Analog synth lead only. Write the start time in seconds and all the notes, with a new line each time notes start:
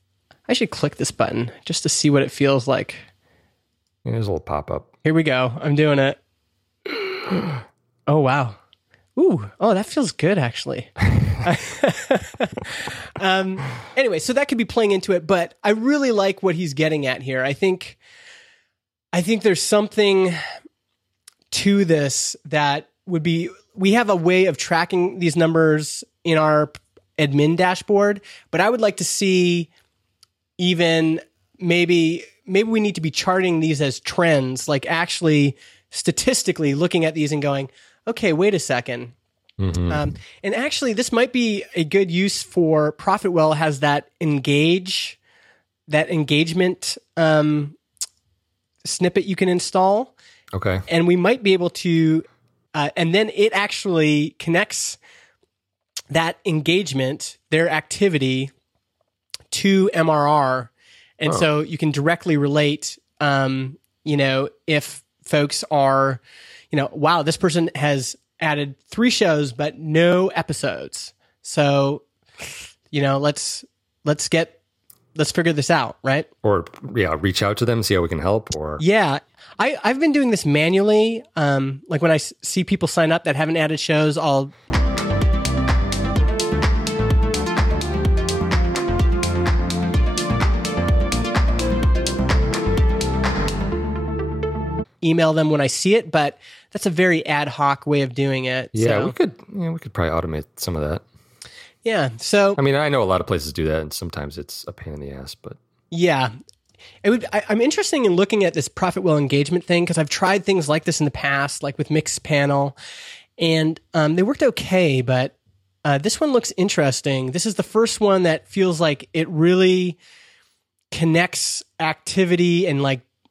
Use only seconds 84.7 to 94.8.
84.74 D5
86.16 A4
86.87 A4
87.81 G4
88.52 F4
89.94 D5
90.65 D5
91.59 C5
92.30 A4
93.72 A4
94.43 A4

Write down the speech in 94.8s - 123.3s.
email them when I see it. But that's a very ad hoc way of doing it. yeah, so, we could yeah, we could probably automate some of that. yeah. So I mean, I know a lot of places do that, and sometimes it's a pain in the ass. But yeah, it would. I, I'm interested in looking at this ProfitWell engagement thing because I've tried things like this in the past, like with Mixpanel, and um, they worked okay. But uh, this one looks interesting. This is the first one that feels like it really connects activity and like